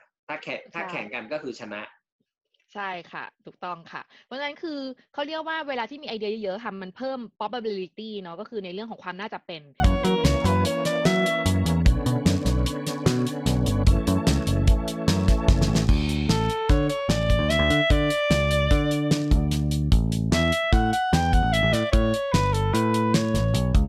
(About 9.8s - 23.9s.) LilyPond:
<<
  \new Staff \with { instrumentName = "Soprano saxophone" } { \time 5/4 \key d \major \tempo 4 = 149 cis''8 ais'8 cis''8 b'8 cis''8 d''8 e''4 r4 | r1 r4 | r1 r4 | r4 a'4 cis''8 cis''8 d''4 e''4 |
d''1 r4 | r4 e''4 fis''8 fis''8 g''8 fis''8 e''8 d''8 | cis''4 b'8 a'8 b'4 cis''4. r8 | }
  \new Staff \with { instrumentName = "Tonewheel organ" } { \time 5/4 \key d \major <e ais cis'>1~ <e ais cis'>4 | <d b cis'>1~ <d b cis'>4 | <e a cis'>1~ <e a cis'>4 | r1 r4 |
r1 r4 | r1 r4 | r1 r4 | }
  \new Staff \with { instrumentName = "Picked electric bass" } { \clef bass \time 5/4 \key d \major fis,16 r16 fis16 r16 cis,16 r16 fis,8 r4 fis8 r8 fis,8 e,8 | b,,16 r16 b,16 r16 fis,16 r16 b,,8 r4 b,8 r8 b,,8 g,,8 | fis,,16 r16 fis,16 r16 cis,16 r16 fis,,8 r4 fis,8 r8 fis,,8 a,,8 | d,4 a,,8 r8 d8 r8 a,,8. d,8 d,16 d16 r16 |
d8 r8 cis,4 d4. d,4. | a,,4 e,8 r8 a,8 r8 e,8. a,,8 a,,16 a,16 r16 | a,8 r8 g,,4 a,4. a,,8 b,,8 cis,8 | }
  \new DrumStaff \with { instrumentName = "Drums" } \drummode { \time 5/4 <hh bd>8 hh8 <hh sn>8 hh8 hh8 <hh sn>8 <hh sn>8 hh8 hh8 hh8 | <hh bd>8 hh8 <hh sn>8 <hh sn>8 hh8 <hh sn>8 <hh sn>8 hh8 <hh sn>8 hh8 | <hh bd>8 hh8 <hh sn>8 hh8 <hh bd>8 hh8 <hh sn>8 <hh bd sn>8 \tuplet 3/2 { <bd sn>8 sn8 sn8 } | <cymc bd>8 hh8 <hh sn>8 hh8 <hh bd sn>8 hh8 <hh sn>8 <hh bd>8 <hh sn>8 hh8 |
<hh bd>8 hh8 <hh sn>8 hh8 <hh bd sn>8 hh8 <hh sn>8 <hh bd>8 <hh sn>8 hh8 | <hh bd>8 hh8 <hh sn>8 hh8 <hh bd sn>8 hh8 <hh sn>8 <hh bd>8 hh8 <hh sn>8 | <hh bd>8 hh8 <hh sn>8 hh8 hh8 hh8 <hh sn>8 <hh sn>8 hh8 <hh bd>8 | }
>>